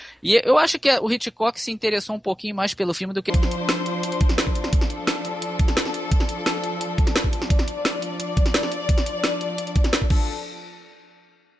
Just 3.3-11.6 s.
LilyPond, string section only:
\new Staff \with { instrumentName = "String section" } { \time 4/4 \key d \minor \tempo 4 = 173 << { c''1 | a'1~ | a'1 | d''1~ |
d''2.~ d''8 <f d' a'>8 | r1 | } \\ { <f d'>1~ | <f d'>1~ | <f d'>1~ | <f d'>1~ |
<f d'>2.~ <f d'>8 r8 | r1 | } >> }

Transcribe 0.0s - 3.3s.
E eu acho que o Hitchcock se interessou um pouquinho mais pelo filme do que